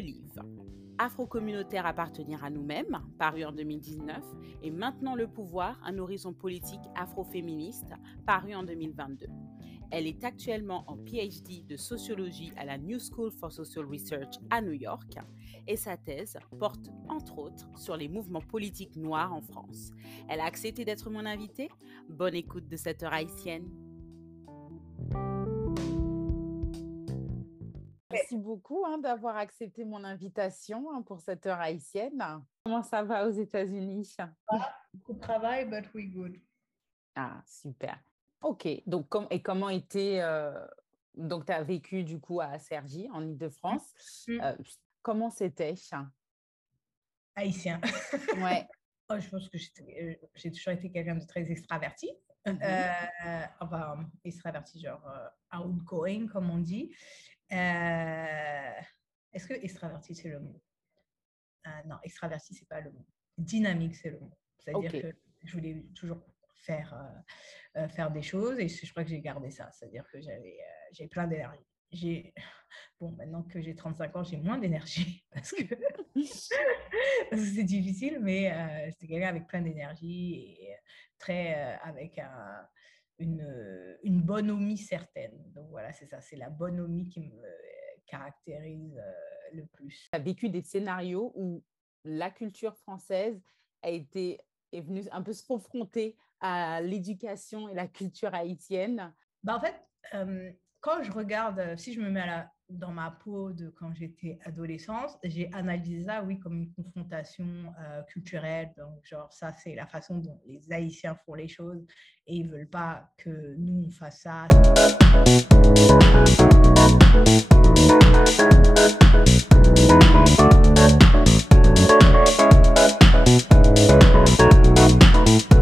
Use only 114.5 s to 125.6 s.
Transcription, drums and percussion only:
114.51 kick, closed hi-hat
114.64 closed hi-hat
114.76 open hi-hat
114.89 closed hi-hat
115.01 kick, snare, closed hi-hat
115.26 open hi-hat
115.39 closed hi-hat
115.51 kick, closed hi-hat
115.64 closed hi-hat
115.76 open hi-hat
115.89 closed hi-hat
116.01 kick, snare, closed hi-hat
116.26 open hi-hat
116.39 closed hi-hat
116.51 kick, closed hi-hat
116.64 closed hi-hat
116.76 open hi-hat
116.89 closed hi-hat
117.01 kick, snare, closed hi-hat
117.26 open hi-hat
117.39 closed hi-hat
117.51 kick, closed hi-hat
117.64 closed hi-hat
117.76 open hi-hat
117.89 closed hi-hat
118.01 kick, snare, closed hi-hat
118.14 closed hi-hat
118.26 open hi-hat
118.39 closed hi-hat
118.51 kick, closed hi-hat
118.64 closed hi-hat
118.76 open hi-hat
118.89 closed hi-hat
119.01 kick, snare, closed hi-hat
119.26 open hi-hat
119.39 closed hi-hat
119.51 kick, closed hi-hat
119.64 closed hi-hat
119.76 open hi-hat
119.89 closed hi-hat
120.01 kick, snare, closed hi-hat
120.26 open hi-hat
120.39 closed hi-hat
120.51 kick, closed hi-hat
120.64 closed hi-hat
120.76 open hi-hat
120.89 closed hi-hat
121.01 kick, snare, closed hi-hat
121.26 open hi-hat
121.39 closed hi-hat
121.51 kick, closed hi-hat
121.64 closed hi-hat
121.76 open hi-hat
121.89 closed hi-hat
122.01 kick, snare, closed hi-hat
122.26 open hi-hat
122.39 closed hi-hat
122.51 kick, closed hi-hat
122.64 closed hi-hat
122.76 open hi-hat
122.89 closed hi-hat
123.01 kick, snare, closed hi-hat
123.26 open hi-hat
123.39 closed hi-hat
123.51 kick, closed hi-hat
123.64 closed hi-hat
123.76 open hi-hat
123.89 closed hi-hat
124.01 kick, snare, closed hi-hat
124.26 open hi-hat
124.39 closed hi-hat
124.51 kick, closed hi-hat
124.64 closed hi-hat
124.76 open hi-hat
124.89 closed hi-hat
125.01 kick, snare, closed hi-hat
125.14 closed hi-hat
125.27 open hi-hat
125.39 closed hi-hat
125.51 kick, closed hi-hat

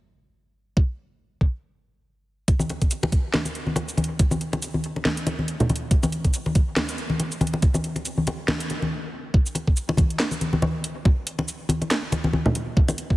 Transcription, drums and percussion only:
0.77 kick
1.41 kick
2.48 kick, closed hi-hat
2.59 high conga, shaker
2.69 closed hi-hat, muted conga
2.82 kick, closed hi-hat
2.91 closed hi-hat, shaker
3.03 muted conga, high conga
3.12 kick, closed hi-hat
3.34 snare, high conga
3.45 closed hi-hat, muted conga, shaker
3.55 closed hi-hat
3.67 high conga
3.76 closed hi-hat, muted conga
3.89 closed hi-hat, shaker
3.97 closed hi-hat, high conga
4.04 closed hi-hat
4.19 kick, closed hi-hat, muted conga
4.31 high conga, shaker
4.41 closed hi-hat
4.53 closed hi-hat, muted conga
4.62 closed hi-hat, shaker
4.74 high conga
4.84 closed hi-hat
4.96 muted conga
5.05 snare, high conga
5.17 closed hi-hat
5.27 closed hi-hat, muted conga
5.39 high conga
5.48 closed hi-hat
5.60 closed hi-hat, low conga
5.69 closed hi-hat, muted conga, high conga
5.76 closed hi-hat
5.91 kick, closed hi-hat
6.03 muted conga, high conga, shaker
6.12 closed hi-hat
6.24 kick, closed hi-hat
6.34 closed hi-hat, shaker
6.46 muted conga, high conga
6.55 kick, closed hi-hat
6.76 snare, muted conga, high conga
6.89 closed hi-hat, shaker
6.98 closed hi-hat
7.10 high conga
7.20 closed hi-hat, muted conga
7.32 closed hi-hat, shaker
7.41 closed hi-hat, high conga
7.47 closed hi-hat
7.54 muted conga
7.62 kick, closed hi-hat
7.74 high conga, shaker
7.84 closed hi-hat
7.96 closed hi-hat, muted conga
8.05 closed hi-hat, shaker
8.18 high conga
8.27 closed hi-hat, muted conga
8.48 snare, high conga
8.60 closed hi-hat
8.70 closed hi-hat, muted conga
8.82 high conga
9.34 kick
9.46 shaker
9.55 closed hi-hat, muted conga
9.67 kick
9.77 shaker
9.89 muted conga
9.97 kick, closed hi-hat, high conga
10.10 closed hi-hat
10.20 snare, clap
10.31 muted conga, shaker
10.41 closed hi-hat, high conga
10.53 high conga
10.62 muted conga, high conga
10.84 closed hi-hat
11.05 kick, muted conga
11.27 closed hi-hat
11.39 muted conga
11.48 shaker
11.69 closed hi-hat, high conga
11.82 closed hi-hat, muted conga
11.91 snare, clap
12.12 closed hi-hat, muted conga, high conga
12.24 high conga
12.33 high conga
12.46 low conga
12.55 closed hi-hat, muted conga
12.77 kick
12.88 muted conga, shaker
12.98 closed hi-hat
13.10 kick

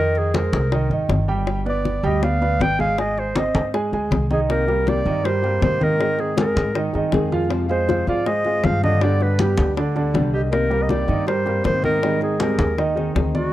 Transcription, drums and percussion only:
0.15 high bongo, high conga
0.34 high bongo, high conga
0.53 high bongo, high conga
0.72 high bongo, high conga
0.91 high bongo, high conga
1.10 high bongo, low bongo, high conga
1.47 high bongo, high conga
1.66 high bongo, high conga
1.85 high bongo, high conga
2.04 high bongo, high conga
2.23 high bongo, high conga
2.42 high bongo, high conga
2.61 high bongo, low bongo, high conga
2.80 high conga
2.98 high bongo, high conga
3.18 high bongo, high conga
3.36 high bongo, high conga
3.55 high bongo, high conga
3.74 high bongo, high conga
3.93 high bongo, high conga
4.12 high bongo, low bongo, high conga
4.31 high conga
4.50 high bongo, high conga
4.68 high bongo, high conga
4.87 high bongo, high conga
5.06 high bongo, high conga
5.25 high bongo, high conga
5.44 high bongo, high conga
5.62 high bongo, low bongo, high conga
5.81 high conga
6.00 high bongo, high conga
6.19 high bongo, high conga
6.37 high bongo, high conga
6.56 high bongo, high conga
6.75 high bongo, high conga
6.94 high bongo, high conga
7.12 high bongo, low bongo, high conga
7.32 high conga
7.50 high bongo, high conga
7.69 high bongo, high conga
7.89 high bongo, high conga
8.07 high bongo, high conga
8.26 high bongo, high conga
8.45 high bongo, high conga
8.64 high bongo, low bongo, high conga
8.84 high conga
9.01 high bongo, high conga
9.21 high bongo, high conga
9.39 high bongo, high conga
9.58 high bongo, high conga
9.77 high bongo, high conga
9.96 high bongo, high conga
10.15 high bongo, low bongo, high conga
10.52 high bongo, high conga
10.71 high bongo, high conga
10.89 high bongo, high conga
11.08 high bongo, high conga
11.27 high bongo, high conga
11.46 high bongo, high conga
11.64 high bongo, low bongo, high conga
11.84 high conga
12.03 high bongo, high conga
12.21 high bongo, high conga
12.40 high bongo, high conga
12.59 high bongo, high conga
12.78 high bongo, high conga
12.97 high bongo, high conga
13.16 high bongo, low bongo, high conga
13.35 high conga

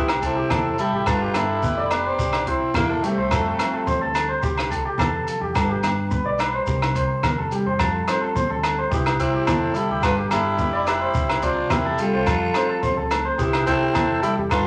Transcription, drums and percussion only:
0.08 cross-stick, low agogo
0.22 kick, closed hi-hat, muted conga, shekere
0.50 kick, cross-stick, high conga, low agogo, shekere
0.78 closed hi-hat, shekere
1.06 kick, cross-stick, muted conga, low agogo, shekere
1.34 cross-stick, closed hi-hat, high conga, low agogo, shekere
1.63 kick, high conga, shekere
1.91 cross-stick, closed hi-hat, muted conga, low agogo, shekere
2.19 kick, muted conga, shekere
2.33 cross-stick, low agogo
2.46 kick, closed hi-hat, muted conga
2.74 kick, cross-stick, high conga, low conga, low agogo, shekere
3.04 closed hi-hat, shekere
3.31 kick, cross-stick, muted conga, low conga, low agogo, shekere
3.59 cross-stick, closed hi-hat, low agogo, shekere
3.87 kick, high conga, shekere
4.15 cross-stick, closed hi-hat, muted conga, low agogo, shekere
4.43 kick, muted conga, shekere
4.58 cross-stick, low agogo
4.71 kick, closed hi-hat, muted conga, shekere
4.98 kick, cross-stick, high conga, low agogo, shekere
5.28 closed hi-hat, shekere
5.55 kick, cross-stick, muted conga, low agogo, shekere
5.83 cross-stick, closed hi-hat, high conga, low agogo, shekere
6.11 kick, high conga, shekere
6.39 cross-stick, closed hi-hat, muted conga, low agogo, shekere
6.67 kick, muted conga, shekere
6.82 cross-stick, low agogo
6.95 kick, closed hi-hat, muted conga, shekere
7.23 kick, cross-stick, high conga, low conga, low agogo, shekere
7.51 closed hi-hat, shekere
7.79 kick, cross-stick, muted conga, low conga, low agogo, shekere
8.08 cross-stick, closed hi-hat, low agogo, shekere
8.36 kick, high conga, shekere
8.63 cross-stick, closed hi-hat, low agogo, shekere
8.91 kick, muted conga, shekere
9.06 cross-stick, low agogo
9.19 kick, closed hi-hat, muted conga, shekere
9.47 kick, cross-stick, high conga, low agogo, shekere
9.74 closed hi-hat, shekere
10.03 kick, cross-stick, muted conga, low agogo, shekere
10.31 cross-stick, closed hi-hat, high conga, low agogo, shekere
10.58 kick, high conga, shekere
10.87 cross-stick, closed hi-hat, muted conga, low agogo, shekere
11.14 kick, muted conga, shekere
11.29 cross-stick, low agogo
11.42 kick, closed hi-hat, muted conga, shekere
11.70 kick, cross-stick, high conga, low conga, low agogo, shekere
11.98 closed hi-hat, shekere
12.26 kick, cross-stick, muted conga, low conga, low agogo, shekere
12.54 cross-stick, closed hi-hat, low agogo, shekere
12.83 kick, high conga, shekere
13.11 cross-stick, closed hi-hat, low agogo, shekere
13.39 kick, muted conga, shekere
13.53 cross-stick, low agogo
13.67 kick, closed hi-hat, muted conga, shekere
13.95 kick, cross-stick, high conga, low agogo, shekere
14.23 closed hi-hat, shekere
14.51 kick, cross-stick, low agogo, shekere

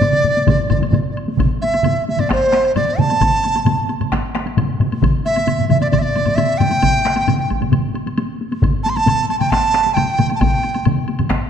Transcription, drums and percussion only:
0.01 taiko low-mid, taiko mid, taiko high, high woodblock
0.13 taiko low-mid, taiko mid
0.24 taiko low-mid, taiko mid
0.37 taiko high
0.47 taiko, taiko low-mid, taiko mid, taiko high, high woodblock
0.70 taiko, taiko low-mid, taiko mid, taiko high, high woodblock
0.81 taiko low-mid, taiko mid, taiko high, high woodblock
0.92 taiko low-mid, taiko mid, taiko high, high woodblock
1.17 high woodblock
1.28 taiko high
1.37 taiko, taiko low-mid, taiko mid, taiko high, high woodblock
1.62 taiko high, high woodblock
1.74 taiko high, high woodblock
1.83 taiko low-mid, taiko mid, taiko high, high woodblock
2.08 taiko high
2.18 taiko low-mid, taiko mid, taiko high, high woodblock
2.29 taiko rim, taiko, taiko high, high woodblock
2.52 taiko rim, taiko high, high woodblock
2.65 high woodblock
2.76 taiko low-mid, taiko mid, taiko high, high woodblock
2.98 taiko low-mid, taiko mid, taiko high
3.10 taiko high, high woodblock
3.21 taiko, taiko low-mid, taiko mid, taiko high, high woodblock
3.44 taiko high, high woodblock
3.56 taiko high, high woodblock
3.66 taiko low-mid, taiko mid, taiko high, high woodblock
3.89 taiko high, high woodblock
4.00 taiko low-mid, taiko mid, taiko high, high woodblock
4.12 taiko rim, taiko, taiko high, high woodblock
4.35 taiko rim, taiko high, high woodblock
4.46 taiko high, high woodblock
4.57 taiko low-mid, taiko mid, taiko high, high woodblock
4.80 taiko low-mid, taiko mid, taiko high, high woodblock
4.92 taiko high, high woodblock
5.02 taiko, taiko low-mid, taiko mid, taiko high, high woodblock
5.26 taiko high, high woodblock
5.36 taiko high, high woodblock
5.47 taiko low-mid, taiko mid, taiko high, high woodblock
5.59 taiko low-mid, taiko mid
5.70 taiko low-mid, taiko mid, taiko high, high woodblock
5.81 taiko high, high woodblock
5.92 taiko, taiko low-mid, taiko mid, taiko high, high woodblock
6.15 taiko low-mid, taiko mid, taiko high, high woodblock
6.26 taiko low-mid, taiko mid, taiko high, high woodblock
6.37 taiko low-mid, taiko mid, taiko high, high woodblock
6.60 taiko low-mid, taiko mid, taiko high, high woodblock
6.71 taiko high, high woodblock
6.82 taiko, taiko low-mid, taiko mid, taiko high, high woodblock
7.05 taiko rim, taiko high, high woodblock
7.16 taiko high, high woodblock
7.27 taiko low-mid, taiko mid, taiko high, high woodblock
7.50 taiko, taiko high, high woodblock
7.61 taiko low-mid, taiko mid, taiko high, high woodblock
7.72 taiko low-mid, taiko mid, taiko high, high woodblock
7.95 taiko high, high woodblock
8.06 taiko high, high woodblock
8.18 taiko high, high woodblock
8.41 taiko high
8.52 taiko high, high woodblock
8.62 taiko, taiko low-mid, taiko mid, taiko high, high woodblock
8.86 taiko high, high woodblock
8.96 taiko high, high woodblock
9.07 taiko low-mid, taiko mid, taiko high, high woodblock
9.30 taiko high, high woodblock
9.40 taiko low-mid, taiko mid, taiko high, high woodblock
9.52 taiko rim, taiko, taiko high, high woodblock
9.74 taiko rim, taiko high, high woodblock
9.86 taiko high
9.96 taiko low-mid, taiko mid, taiko high, high woodblock
10.18 taiko low-mid, taiko mid, taiko high, high woodblock
10.30 taiko high, high woodblock
10.41 taiko, taiko low-mid, taiko mid, taiko high, high woodblock
10.63 taiko high, high woodblock
10.74 taiko high, high woodblock
10.85 taiko low-mid, taiko mid, taiko high, high woodblock
11.08 taiko high, high woodblock
11.19 taiko low-mid, taiko mid, taiko high, high woodblock
11.29 taiko rim, taiko, taiko high, high woodblock

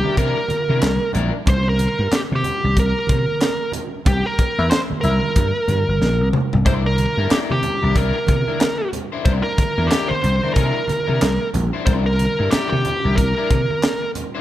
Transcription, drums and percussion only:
0.04 high conga
0.16 kick, closed hi-hat, muted conga
0.48 closed hi-hat, muted conga, high conga
0.68 high conga
0.81 snare, clap, closed hi-hat, muted conga
1.13 closed hi-hat, low conga
1.46 kick, closed hi-hat, low conga
1.78 closed hi-hat, high conga
2.11 snare, clap, closed hi-hat, muted conga
2.31 high conga
2.44 closed hi-hat, muted conga, low conga
2.63 high conga
2.76 kick, closed hi-hat, muted conga
3.07 kick, closed hi-hat, muted conga, high conga
3.26 high conga
3.41 snare, clap, closed hi-hat
3.72 closed hi-hat, muted conga, low conga
4.05 kick, closed hi-hat, muted conga, low conga
4.39 kick, closed hi-hat
4.71 snare, clap, closed hi-hat
4.90 high conga
5.03 closed hi-hat, muted conga, low conga
5.23 high conga
5.36 kick, closed hi-hat
5.68 closed hi-hat, muted conga, high conga
5.87 high conga
6.01 snare, muted conga
6.33 mid tom, low conga
6.53 floor tom
6.66 kick, closed hi-hat, muted conga, low conga
6.98 closed hi-hat, muted conga, high conga
7.30 snare, clap, closed hi-hat
7.50 high conga
7.62 closed hi-hat, low conga
7.82 high conga
7.95 kick, closed hi-hat, muted conga
8.27 kick, closed hi-hat, muted conga, high conga
8.47 high conga
8.60 snare, clap, closed hi-hat
8.93 closed hi-hat, low conga
9.25 kick, closed hi-hat, muted conga, low conga
9.58 kick, closed hi-hat, muted conga, high conga
9.90 snare, clap, closed hi-hat, muted conga
10.10 high conga
10.22 closed hi-hat, low conga
10.43 high conga
10.55 kick, closed hi-hat, muted conga
10.88 closed hi-hat, high conga
11.08 high conga
11.21 snare, clap, closed hi-hat
11.54 closed hi-hat, muted conga, low conga
11.87 kick, closed hi-hat, low conga
12.19 closed hi-hat, muted conga, high conga
12.52 snare, clap, closed hi-hat, muted conga
12.73 high conga
12.85 closed hi-hat, muted conga, low conga
13.05 high conga
13.18 kick, closed hi-hat
13.50 kick, closed hi-hat, high conga
13.70 high conga
13.83 snare, clap, closed hi-hat
14.15 closed hi-hat, muted conga, low conga

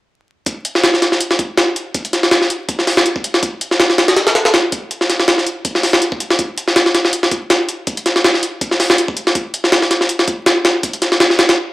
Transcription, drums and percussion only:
0.46 kick, closed hi-hat
0.65 closed hi-hat
0.75 snare
0.84 snare, closed hi-hat
0.94 snare
1.02 snare, closed hi-hat
1.12 snare
1.20 closed hi-hat
1.31 snare
1.39 kick, closed hi-hat
1.57 snare, closed hi-hat
1.76 closed hi-hat
1.94 kick, closed hi-hat
2.05 closed hi-hat
2.13 snare, closed hi-hat
2.23 snare
2.31 snare, closed hi-hat
2.42 snare
2.50 closed hi-hat
2.69 kick, closed hi-hat
2.79 snare
2.87 snare, open hi-hat
2.97 snare
3.06 closed hi-hat
3.16 kick
3.24 closed hi-hat
3.34 snare
3.43 kick, closed hi-hat
3.61 closed hi-hat
3.71 snare
3.80 snare, closed hi-hat
3.90 snare
3.98 snare, closed hi-hat
4.08 snare, closed hi-hat
4.17 snare, closed hi-hat
4.27 snare, closed hi-hat
4.35 snare, closed hi-hat
4.45 snare, closed hi-hat
4.54 snare, closed hi-hat
4.72 kick, closed hi-hat
4.91 closed hi-hat
5.01 snare
5.10 snare, closed hi-hat
5.20 snare
5.28 snare, closed hi-hat
5.38 snare
5.47 closed hi-hat
5.65 kick, closed hi-hat
5.75 snare
5.83 snare, open hi-hat
5.93 snare
6.02 closed hi-hat
6.12 kick
6.20 closed hi-hat
6.30 snare
6.39 kick, closed hi-hat
6.58 closed hi-hat
6.68 snare
6.76 snare, closed hi-hat
6.86 snare
6.95 snare, closed hi-hat
7.05 snare
7.13 closed hi-hat
7.23 snare
7.31 kick, closed hi-hat
7.50 snare, closed hi-hat
7.69 closed hi-hat
7.87 kick, closed hi-hat
7.97 closed hi-hat
8.06 snare, closed hi-hat
8.16 snare
8.24 snare, closed hi-hat
8.34 snare
8.43 closed hi-hat
8.61 kick, closed hi-hat
8.71 snare
8.80 snare, open hi-hat
8.90 snare
8.98 closed hi-hat
9.08 kick
9.17 closed hi-hat
9.27 snare
9.35 kick, closed hi-hat
9.54 closed hi-hat
9.64 snare
9.72 snare, closed hi-hat
9.82 snare
9.91 snare, closed hi-hat
10.01 snare
10.09 closed hi-hat
10.19 snare
10.28 kick, closed hi-hat
10.46 snare, closed hi-hat
10.65 snare, closed hi-hat
10.83 kick, closed hi-hat
10.93 closed hi-hat
11.02 snare, closed hi-hat
11.12 snare
11.20 snare, closed hi-hat
11.30 snare
11.39 snare, closed hi-hat
11.49 snare, closed hi-hat

